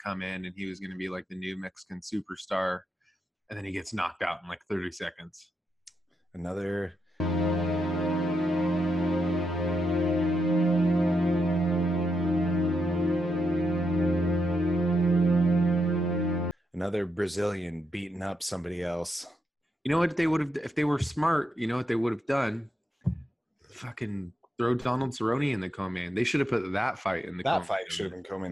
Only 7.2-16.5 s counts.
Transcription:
Already playing: synth drone F2 F3, ambient pad F3 D#4 G#4 C5
16.41 synth drone F2 F3

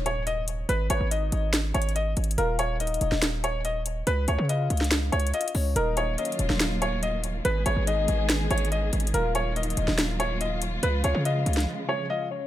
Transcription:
Already playing: 808-style bass D#1, impact
0.06 felt piano C#5, closed hi-hat
0.27 felt piano D#5, closed hi-hat
0.48 closed hi-hat
0.69 808-style bass G#1, felt piano B4, closed hi-hat
0.90 808-style bass G#1, soft synth lead B4, felt piano C#5, closed hi-hat
1.01 808-style bass G#1
1.11 soft synth lead D#5, felt piano D#5, closed hi-hat
1.32 808-style bass G#1, closed hi-hat
1.53 snare, closed hi-hat
1.74 808-style bass G#1, felt piano C#5, closed hi-hat
1.82 closed hi-hat
1.89 closed hi-hat
1.96 felt piano D#5, closed hi-hat
2.17 808-style bass G#1, closed hi-hat, open hi-hat
2.24 closed hi-hat
2.31 closed hi-hat
2.38 808-style bass D#1, felt piano A#4, soft synth lead F5, closed hi-hat
2.59 felt piano C#5, closed hi-hat
2.80 soft synth lead D#5, felt piano D#5, closed hi-hat
2.87 closed hi-hat
2.94 closed hi-hat
3.01 808-style bass D#1, closed hi-hat
3.12 808-style bass D#1, snare
3.22 snare, closed hi-hat
3.44 felt piano C#5, closed hi-hat
3.65 felt piano D#5, closed hi-hat
3.86 closed hi-hat
4.07 808-style bass C#2, felt piano B4, closed hi-hat
4.28 808-style bass C#2, soft synth lead C#5, felt piano C#5, closed hi-hat
4.38 808-style bass C#3
4.49 felt piano D#5, soft synth lead F5, closed hi-hat
4.70 808-style bass C#2, closed hi-hat
4.77 snare, closed hi-hat
4.84 closed hi-hat
4.91 snare, closed hi-hat
5.12 808-style bass C#2, felt piano C#5, closed hi-hat
5.20 closed hi-hat
5.27 closed hi-hat
5.33 felt piano D#5, soft synth lead F5, closed hi-hat
5.41 closed hi-hat
5.48 closed hi-hat
5.55 808-style bass C#2, soft synth lead C#5, open hi-hat
5.76 808-style bass D#1, string section D#3 F#3 A#3 F4, felt piano A#4, soft synth lead D#5, closed hi-hat
5.97 felt piano C#5, closed hi-hat
6.18 soft synth lead C#5, felt piano D#5, closed hi-hat
6.25 closed hi-hat
6.32 closed hi-hat
6.39 808-style bass D#1, closed hi-hat
6.50 808-style bass D#1, snare
6.60 snare, closed hi-hat
6.82 felt piano C#5, closed hi-hat
7.03 felt piano D#5, closed hi-hat
7.24 closed hi-hat
7.45 808-style bass G#1, string section G#3 B3 G#4, felt piano B4, closed hi-hat
7.66 808-style bass G#1, soft synth lead B4, felt piano C#5, closed hi-hat
7.77 808-style bass G#1
7.87 soft synth lead D#5, felt piano D#5, closed hi-hat
8.08 808-style bass G#1, closed hi-hat
8.29 snare, closed hi-hat
8.51 808-style bass G#1, felt piano C#5, closed hi-hat
8.58 closed hi-hat
8.65 closed hi-hat
8.72 felt piano D#5, closed hi-hat
8.93 808-style bass G#1, closed hi-hat, open hi-hat
9.00 closed hi-hat
9.07 closed hi-hat
9.14 808-style bass D#1, string section F#3 A#3 F4, felt piano A#4, soft synth lead F5, closed hi-hat
9.35 felt piano C#5, closed hi-hat
9.56 soft synth lead D#5, felt piano D#5, closed hi-hat
9.63 closed hi-hat
9.70 closed hi-hat
9.77 808-style bass D#1, closed hi-hat
9.88 808-style bass D#1, snare
9.98 snare, closed hi-hat
10.20 felt piano C#5, closed hi-hat
10.41 felt piano D#5, closed hi-hat
10.62 closed hi-hat
10.83 808-style bass C#2, string section C#3 F3 G#3, felt piano B4, closed hi-hat
11.04 808-style bass C#2, soft synth lead C#5, felt piano C#5, closed hi-hat
11.15 808-style bass C#3
11.25 felt piano D#5, soft synth lead F5, closed hi-hat
11.46 808-style bass C#2, closed hi-hat
11.53 snare, closed hi-hat
11.60 closed hi-hat
11.89 felt piano C#5
12.10 felt piano D#5, soft synth lead F5
12.31 soft synth lead C#5

